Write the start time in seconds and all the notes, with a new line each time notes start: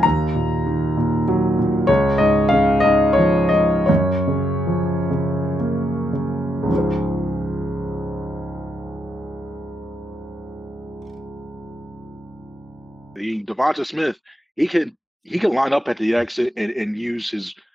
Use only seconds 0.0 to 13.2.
0.03 D#2 A#5
0.35 A#2
0.67 D#3
0.97 A#2
1.28 F#3
1.59 A#2
1.87 C#2 C#5
2.18 G#2 D#5
2.49 C#3 F5
2.80 G#2 D#5
3.13 C#5
3.18 F3
3.49 G#2 D#5
3.86 F#2 C#5
4.27 C#3
4.67 F3
5.11 C#3
5.60 A#3
6.13 C#3
6.63 C#2 G#2
6.69 F3 C#4
6.75 G#4 C5